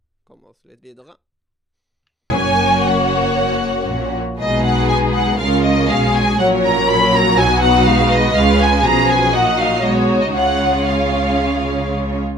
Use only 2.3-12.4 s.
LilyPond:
<<
  \new Staff \with { instrumentName = "Violin section" } { \time 4/4 \key fis \mixolydian \tempo 4 = 120 gis''4 fis''2~ fis''8 r8 | \key cis \mixolydian dis''8 fis''8 gis''8 fis''8 eis''8 dis''8 eis''8 gis''8 | fis''8 ais''8 b''8 ais''8 gis''8 fis''8 eis''8 dis''8 | eis''8 gis''8 ais''8 gis''8 fis''8 eis''8 dis''16 cis''8 dis''16 |
fis''4 eis''2 r4 | }
  \new Staff \with { instrumentName = "Violin section" } { \time 4/4 \key fis \mixolydian << { cis''2.~ cis''8 r8 | \key cis \mixolydian b'2 ais'4 gis'4 | cis''4 cis''4 b'2~ | b'2 dis''4 cis''4 |
cis''2.~ cis''8 r8 | } \\ { fis'2.~ fis'8 r8 | gis'2 eis'4 gis'4 | ais'2 fis'2 | eis'4 gis'4 fis'4 fis'4 |
eis'2.~ eis'8 r8 | } >> }
  \new Staff \with { instrumentName = "Viola section" } { \time 4/4 \key fis \mixolydian << { cis'2.~ cis'8 r8 | \key cis \mixolydian dis'2 cis'2 | cis'2 dis'2 | cis'4 cis'4 dis'4 dis'4 |
cis'2.~ cis'8 r8 | } \\ { ais2.~ ais8 r8 | gis2 gis4 gis4 | fis4 fis2 gis4 | gis4 eis4 fis4 gis4 |
gis2.~ gis8 r8 | } >> }
  \new Staff \with { instrumentName = "Cello section" } { \clef bass \time 4/4 \key fis \mixolydian fis,2. ais,8 r8 | \key cis \mixolydian b,2 cis4 b,4 | ais,2 b,2 | cis4 b,4 ais,4 b,4 |
cis2.~ cis8 r8 | }
  \new Staff \with { instrumentName = "Double bass section" } { \clef bass \time 4/4 \key fis \mixolydian fis,,2. ais,,8 r8 | \key cis \mixolydian b,,2 cis,4 b,,4 | ais,,2 b,,2 | cis,4 b,,4 ais,,4 b,,4 |
cis,2.~ cis,8 r8 | }
>>